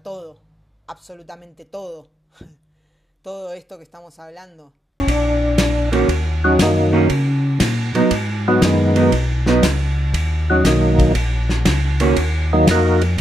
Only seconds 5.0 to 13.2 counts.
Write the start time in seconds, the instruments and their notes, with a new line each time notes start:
5.07 tonewheel organ A#1 D4, kick, ride
5.58 snare, hi-hat pedal, ride
5.92 hollow-body jazz guitar D#3 A#3 C#4 F#4, ride
6.08 tonewheel organ D#2, kick, ride
6.44 tonewheel organ F#3 C#4 D#4 F#4
6.59 tonewheel organ F#2 D#3 F#3 A#3 D#4, kick, snare, hi-hat pedal, ride
6.93 hollow-body jazz guitar D#3 A#3 C#4 F#4
7.09 tonewheel organ C#3, kick, ride
7.60 tonewheel organ A#2, kick, snare, hi-hat pedal, ride
7.94 tonewheel organ A#2, hollow-body jazz guitar F#3 B3 D#4, ride
8.11 tonewheel organ G#2, kick, ride
8.48 tonewheel organ F#3 B3 D#4 F#4
8.62 tonewheel organ F#2 D#3 G#3 B3 D#4, kick, snare, hi-hat pedal, ride
8.96 hollow-body jazz guitar F#3 B3 D#4, ride
9.12 tonewheel organ B1, kick, ride
9.46 hollow-body jazz guitar F#3 B3 D#4, snare
9.63 tonewheel organ C#2, kick, snare, hi-hat pedal, ride
10.14 tonewheel organ D#2, kick, ride
10.50 tonewheel organ F#3 C#4 D#4 F#4
10.65 tonewheel organ B1 D#3 F#3 A#3 D#4, kick, snare, hi-hat pedal, ride
10.99 kick, ride
11.15 tonewheel organ A#1, kick, ride
11.49 snare
11.65 tonewheel organ C#2, kick, snare, hi-hat pedal, ride
12.00 hollow-body jazz guitar D#3 A#3 C#4 F#4, ride
12.16 tonewheel organ D#2, kick, ride
12.53 tonewheel organ D#3 F#3 A#3 D#4
12.67 tonewheel organ F2 A#3 D#4 F#4 A#4, kick, snare, hi-hat pedal, ride
13.01 ride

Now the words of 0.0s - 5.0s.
todo, absolutamente todo. todo esto que estamos hablando.